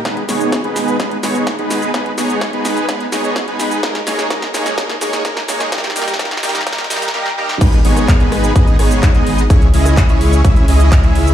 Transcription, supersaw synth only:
\new Staff \with { instrumentName = "Supersaw synth" } { \time 4/4 \key gis \minor \tempo 4 = 127 <gis b dis' gis' b'>16 r16 <gis b dis' gis' cis''>8. <gis b dis' gis' b'>8. <gis b dis' gis' b'>16 r16 <gis b dis' gis' cis''>8. <gis b dis' gis' b'>8. | <gis b dis' gis' b'>16 r16 <gis b dis' gis' cis''>8. <gis b dis' gis' b'>8. <gis b dis' gis' b'>16 r16 <gis b dis' gis' cis''>8. <gis b dis' gis' b'>8. | <gis ais dis' gis' ais'>16 r16 <gis ais dis' gis' cis''>8 <gis ais dis' gis' ais'>16 r16 <gis ais dis' gis' cis''>8 <gis ais dis' gis' ais'>16 r16 <gis ais dis' gis' cis''>8 <gis ais dis' gis' ais'>16 r16 <gis ais dis' gis' cis''>8 | <g ais dis' g' ais'>16 r16 <g ais dis' g' ais'>16 r16 <g ais dis' g' ais'>16 r16 <g ais dis' g' ais'>16 r16 <g ais dis' g' ais'>16 r16 <g ais dis' g' ais'>16 r16 <g ais dis' g' ais'>16 r16 <g ais dis' g' ais'>16 r16 |
<gis b dis' gis' b'>16 r16 <gis b dis' gis' cis''>8. <gis b dis' gis' b'>8. <gis b dis' gis' dis''>8 <gis b dis' gis' cis''>8. <gis b dis' gis' dis''>8 r16 | <gis cis' e' gis' cis''>16 r16 <gis cis' e' gis' dis''>8. <gis cis' e' gis' cis''>8. <gis cis' e' gis' e''>8 <gis cis' e' gis' dis''>8. <gis cis' e' gis' e''>8 r16 | }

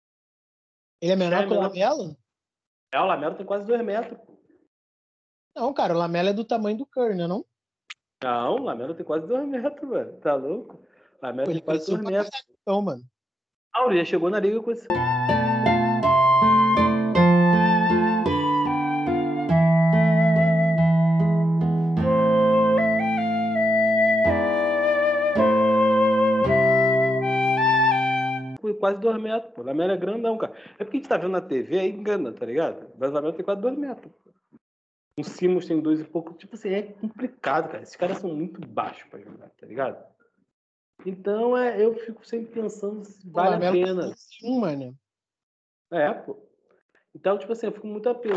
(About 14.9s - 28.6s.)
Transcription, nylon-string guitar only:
\new Staff \with { instrumentName = "Nylon-string guitar" } { \time 6/8 \key a \minor \tempo 4. = 54 << { r8 d''8 f''8 e''4 d''8 | c''4. b'4. | e'2~ e'8 r8 | <a, a c'>2. |
<gis, b e'>4. <a, a e'>4. | <c g e'>2. | } \\ { b,8 a8 <a f'>8 c8 a8 <a e'>8 | f8 a8 <a f'>8 d8 b8 <b f'>8 | e8 a8 <a c'>8 e8 gis8 <gis b>8 | r2. |
r2. | r2. | } >> }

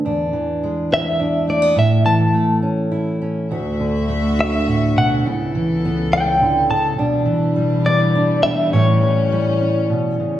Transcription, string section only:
\new Staff \with { instrumentName = "String section" } { \clef bass \time 3/4 \key a \mixolydian \tempo 4 = 104 << { r2. | r2. | <d, e''>2. | <cis, a'>2. |
<b, d'>2. | <a, cis'>2. | } \\ { r2. | r2. | <d fis'>2. | <cis b>2. |
<e g>2.~ | <e g>2. | } >> }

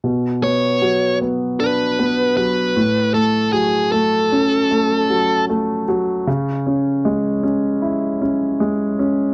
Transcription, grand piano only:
\new Staff \with { instrumentName = "Grand piano" } { \time 4/4 \key fis \minor \tempo 4 = 77 b,8 b8 fis8 b8 d'8 b8 fis8 a,8 | a8 fis8 a8 cis'8 a8 fis8 a8 fis8 | cis8 cis'8 gis8 cis'8 e'8 cis'8 gis8 cis'8 | }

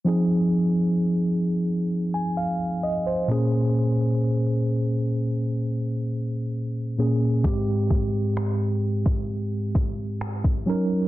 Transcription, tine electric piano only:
\new Staff \with { instrumentName = "Tine electric piano" } { \time 4/4 \key f \minor \tempo 4 = 65 << { r2 r16 aes''16 f''8 ees''16 c''8 r16 | r1 | r1 | } \\ { <f c' ees' aes'>2.~ <f c' ees' aes'>8 <bes, bes des' aes'>8~ | <bes, bes des' aes'>2.~ <bes, bes des' aes'>8 <bes, bes des' aes'>8 | <aes, aes c' g'>2.~ <aes, aes c' g'>8 <ges des' ees' bes'>8 | } >> }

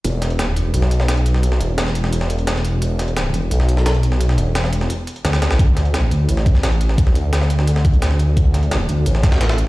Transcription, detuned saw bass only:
\new Staff \with { instrumentName = "Detuned saw bass" } { \clef bass \time 4/4 \key d \dorian \tempo 4 = 173 e,,4. e,,8 b,,2~ | b,,8 e,,4. e,,2 | e,,4. e,,8 b,,2~ | b,,8 e,,4. r4 d,4 |
d,4. d,8 a,,2~ | a,,8 d,4. d,2 | d,4. d,8 a,,2 | }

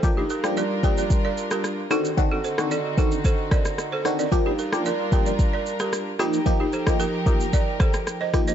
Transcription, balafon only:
\new Staff \with { instrumentName = "Balafon" } { \time 4/4 \key g \minor \tempo 4 = 112 r16 <ees' g'>16 <g' bes'>16 r16 <bes' d''>16 r16 <g' bes'>16 <bes' d''>16 r16 <bes' d''>16 r16 <g' bes'>16 r8 <fis' a'>16 r16 | r16 <fis' a'>16 <a' c''>16 r16 <a' d''>16 r16 <fis' a'>16 r16 <a' c''>16 r16 <bes' d''>16 r8 <a' c''>16 r16 <bes' d''>16 | r16 <ees' g'>16 <g' bes'>16 r16 <bes' d''>16 r16 <g' bes'>16 <bes' d''>16 r16 <bes' d''>16 r16 <g' bes'>16 r8 <ees' g'>16 r16 | r16 <ees' g'>16 <a' c''>16 r16 <g' bes'>16 r16 <g' bes'>16 r16 <bes' d''>16 r16 <a' c''>16 r8 <c'' ees''>16 r16 <c'' ees''>16 | }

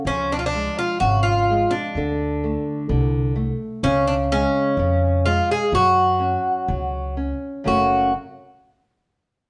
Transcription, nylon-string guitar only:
\new Staff \with { instrumentName = "Nylon-string guitar" } { \clef bass \time 2/4 \key fis \minor \tempo 4 = 63 eis8 gis8 cis8 gis8 | d8 a8 d8 a8 | cis8 gis8 cis8 gis8 | fis8 cis'8 fis8 cis'8 |
<fis, cis fis a cis'>8 r4. | }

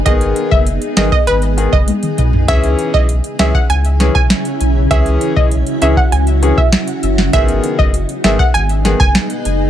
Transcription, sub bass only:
\new Staff \with { instrumentName = "Sub bass" } { \clef bass \time 4/4 \key cis \minor \tempo 4 = 99 gis,,8 r16 fis,,8 r16 gis,,16 r16 gis,,8. fis,,16 r8 b,,8 | cis,8 r16 b,,8 r16 cis,16 r16 cis,8. b,,16 r8 b,,8 | cis,8 r16 b,,8 r16 cis,16 r16 cis,8. b,,16 r8 fis,,8 | gis,,8 r16 fis,,8 r16 gis,,16 r16 gis,,8. fis,,16 r8 fis,,8 | }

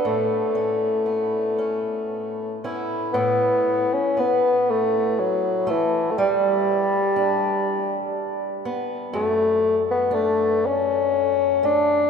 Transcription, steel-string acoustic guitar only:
\new Staff \with { instrumentName = "Steel-string acoustic guitar" } { \time 6/8 \key a \mixolydian \tempo 4. = 40 a,8 cis'8 b8 cis'4 <b cis' e'>8 | a,4 b4. a8 | g4 d'4. b8 | fis,4 d'4. a8 | }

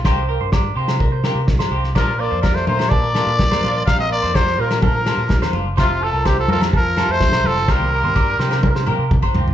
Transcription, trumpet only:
\new Staff \with { instrumentName = "Trumpet" } { \time 4/4 \key bes \major \tempo 4 = 126 r1 | bes'8 d''8 bes'16 c''16 c''8 d''2 | f''16 ees''16 d''8 c''8 bes'8 bes'4. r8 | f'8 a'8 g'16 a'16 a'8 bes'8. c''8. a'8 |
bes'2. r4 | }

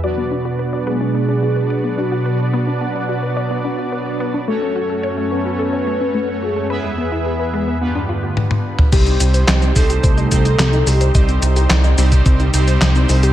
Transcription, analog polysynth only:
\new Staff \with { instrumentName = "Analog polysynth" } { \time 4/4 \key b \dorian \tempo 4 = 108 <b d' fis' b' d''>1~ | <b d' fis' b' d''>1 | <a cis' fis' a' cis''>1 | <b e' gis' b' e''>2 <b d' f' g' b'>2 |
\key c \dorian <g c' ees' g' c''>4. <g c' ees' g' c''>4 <g c' ees' g' c''>4. | <g c' ees' g' c''>4. <g c' ees' g' c''>4 <g c' ees' g' c''>4. | }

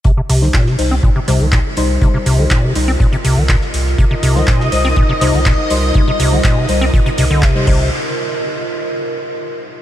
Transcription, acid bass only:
\new Staff \with { instrumentName = "Acid bass" } { \clef bass \time 4/4 \key c \minor \tempo 4 = 122 c16 c16 c16 ees16 bes,16 c16 r16 c'16 bes,16 c16 c16 ees16 bes,16 r8. | c16 c16 c16 ees16 bes,16 c16 r16 c'16 bes,16 c16 c16 ees16 bes,16 r8. | c16 c16 c16 ees16 bes,16 c16 r16 c'16 bes,16 c16 c16 ees16 bes,16 r8. | c16 c16 c16 ees16 bes,16 c16 r16 c'16 bes,16 c16 c16 d16 c8 c8 |
r1 | }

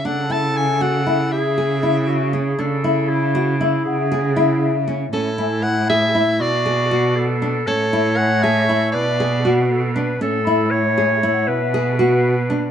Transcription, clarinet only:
\new Staff \with { instrumentName = "Clarinet" } { \time 5/8 \key a \major \tempo 4 = 118 a'2~ a'8 | gis'4. fis'8 gis'8 | a'4 e'4. | gis'2 r8 |
e'2~ e'8 | fis'4. a'4 | cis''2~ cis''8 | b'4 r8 a'8 b'8 |
a'4 cis''4. | b'2~ b'8 | }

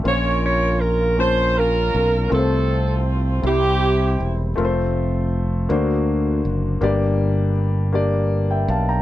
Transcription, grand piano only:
\new Staff \with { instrumentName = "Grand piano" } { \time 6/8 \key f \major \tempo 4. = 53 << { bes,4. r4. | c4. c4. | r4. d4. | g,4. r8. <e'' g''>16 <f'' a''>16 <g'' bes''>16 | } \\ { <bes des' f' c'' des''>4 r8 <bes des' f' a''>4 r8 | <a c' f' bes' c''>4 r8 <g c' e' c''>4 r8 | <a c' f' bes' c''>4 r8 <ais d' fis' c''>4 r8 | <bes d' g' d''>4 r8 <bes d' g' d''>4 r8 | } >> }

